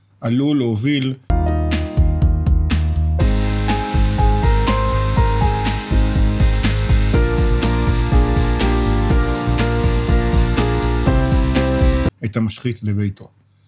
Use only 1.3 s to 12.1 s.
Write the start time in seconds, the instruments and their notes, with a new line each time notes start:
Already playing: fingered electric bass D#2, grand piano G3 A#3 D#4 F4 G4 F5 G5
1.46 grand piano D#4 D#5, closed hi-hat
1.72 snare, clap, closed hi-hat
1.97 fingered electric bass D#2, kick, closed hi-hat
2.22 fingered electric bass D#2, kick, closed hi-hat
2.46 fingered electric bass D#2, kick, closed hi-hat
2.71 fingered electric bass D#2, snare, clap, closed hi-hat
2.96 fingered electric bass D#2, closed hi-hat
3.19 fingered electric bass G#1, overdriven electric guitar G#2 D#3 G#3 C4 D#4 G#4, grand piano G#3 C4 D#4 C5, kick, closed hi-hat
3.44 overdriven electric guitar G#3 C4 D#4 G#4, closed hi-hat
3.68 overdriven electric guitar G#3 C4 D#4 G#4, grand piano G#4 G#5, snare, clap, closed hi-hat
3.94 fingered electric bass G#1, kick, closed hi-hat
4.18 fingered electric bass G#1, grand piano G#4 G#5, kick, closed hi-hat
4.43 fingered electric bass G#1, overdriven electric guitar G#3 C4 D#4 G#4, grand piano A#4 A#5, kick, closed hi-hat
4.67 fingered electric bass G#1, overdriven electric guitar G#3 C4 D#4 G#4, grand piano C5 C6, snare, clap, closed hi-hat
4.92 fingered electric bass G#1, overdriven electric guitar G#3 C4 D#4 G#4, closed hi-hat
5.16 fingered electric bass G#1, overdriven electric guitar G#2 D#3 G#3 C4 D#4 G#4, grand piano A#4 A#5, kick, closed hi-hat
5.41 overdriven electric guitar G#3 C4 D#4 G#4, grand piano G#4 G#5, kick, closed hi-hat
5.66 overdriven electric guitar G#3 C4 D#4 G#4, snare, clap, closed hi-hat
5.91 fingered electric bass G#1, grand piano G#3 C4 D#4, kick, closed hi-hat
6.15 fingered electric bass G#1, kick, closed hi-hat
6.40 fingered electric bass G#1, overdriven electric guitar G#3 C4 D#4 G#4, kick, closed hi-hat
6.63 fingered electric bass G#1, overdriven electric guitar G#3 C4 D#4 G#4, snare, clap, closed hi-hat
6.89 fingered electric bass G#1, overdriven electric guitar G#3 C4 D#4 G#4, kick, open hi-hat
7.13 fingered electric bass A#1, overdriven electric guitar A#2 D3 F3 A#3 D4 A#4, grand piano A#2 F3 A#3 D4 F4 A#4, kick, closed hi-hat, crash, tambourine
7.38 kick, closed hi-hat, tambourine
7.50 fingered electric bass A#1, closed hi-hat
7.62 fingered electric bass A#1, overdriven electric guitar F3 A#3 D4 A#4, grand piano A#3 D4 F4 A#4, snare, clap, closed hi-hat, tambourine
7.75 closed hi-hat
7.87 fingered electric bass A#1, overdriven electric guitar F3 A#3 D4 A#4, kick, closed hi-hat, tambourine
7.99 snare, closed hi-hat
8.12 fingered electric bass A#1, grand piano A#3 D4 F4 G#4, kick, closed hi-hat
8.25 closed hi-hat
8.36 fingered electric bass A#1, overdriven electric guitar F3 A#3 D4 A#4, kick, closed hi-hat, tambourine
8.49 closed hi-hat
8.60 fingered electric bass A#1, overdriven electric guitar F3 A#3 D4 A#4, grand piano A#3 D4 F4 G4, snare, clap, closed hi-hat, tambourine
8.73 closed hi-hat
8.85 fingered electric bass G#1, open hi-hat, tambourine
8.97 closed hi-hat
9.10 fingered electric bass A#1, overdriven electric guitar A#2 D3 F3 A#3 D4 A#4, grand piano A#2 F3 A#3 D4 F4 A#4, kick, closed hi-hat, tambourine
9.34 closed hi-hat, tambourine
9.47 fingered electric bass A#1, closed hi-hat
9.59 fingered electric bass A#1, overdriven electric guitar F3 A#3 D4 A#4, grand piano A#3 D4 F4 A#4, snare, clap, closed hi-hat, tambourine
9.72 closed hi-hat
9.84 fingered electric bass A#1, overdriven electric guitar F3 A#3 D4 A#4, kick, closed hi-hat, tambourine
9.96 snare, closed hi-hat
10.08 fingered electric bass A#1, grand piano A#3 D4 F4 A#4, kick, closed hi-hat, tambourine
10.22 closed hi-hat
10.32 fingered electric bass A#1, overdriven electric guitar F3 A#3 D4 A#4, kick, closed hi-hat, tambourine
10.46 closed hi-hat
10.57 fingered electric bass A#1, overdriven electric guitar F3 A#3 D4 A#4, grand piano A#3 D4 F4 G#4, snare, clap, closed hi-hat, tambourine
10.70 closed hi-hat
10.82 fingered electric bass A#1, open hi-hat, tambourine
10.95 closed hi-hat
11.06 fingered electric bass C2, overdriven electric guitar C3 G3 C4 E4 G4, grand piano C3 G3 C4 E4 G4 C5, kick, closed hi-hat, tambourine
11.31 kick, closed hi-hat, tambourine
11.44 fingered electric bass C2, closed hi-hat
11.55 fingered electric bass C2, overdriven electric guitar G3 C4 E4 G4, grand piano C4 E4 G4 C5, snare, clap, closed hi-hat, tambourine
11.69 closed hi-hat
11.81 fingered electric bass C2, overdriven electric guitar C4 E4 G4, kick, closed hi-hat
11.93 snare, closed hi-hat
12.05 fingered electric bass C2, grand piano C4 E4 G4 A#4, kick, tambourine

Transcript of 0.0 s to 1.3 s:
עלול להוביל